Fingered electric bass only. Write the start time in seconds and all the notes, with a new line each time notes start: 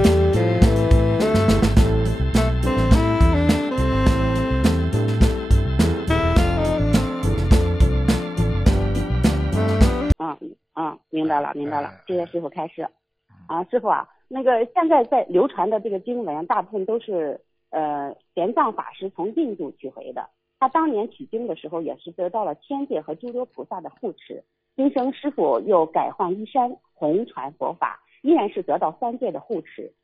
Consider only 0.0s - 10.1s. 0.06 E2
0.34 A2
0.62 A2
0.91 A2
1.34 G2
1.48 G1
1.63 G#1
1.77 A1
2.19 C2
2.33 B1
2.76 A1
2.91 A2
3.21 E2
3.78 C2
3.93 G#1
4.07 A1
4.51 C2
4.65 E2
4.93 A2
5.50 G2
5.65 C2
5.79 E2
6.08 D#1
6.23 E1
6.37 F1
6.79 A1
7.23 G1
7.37 F1
7.51 F2
7.80 C2
8.38 A1
8.52 F#1
8.67 G1
9.10 B1
9.25 D2
9.53 G2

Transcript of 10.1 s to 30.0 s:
嗯嗯，明白了明白了哎，谢谢师傅开示。啊，师傅啊，那个现在在流传的这个经文，大部分都是呃玄奘法师从印度取回的。他当年取经的时候，也是得到了天界和诸多菩萨的护持。今生师傅又改换衣衫，弘传佛法，依然是得到三界的护持。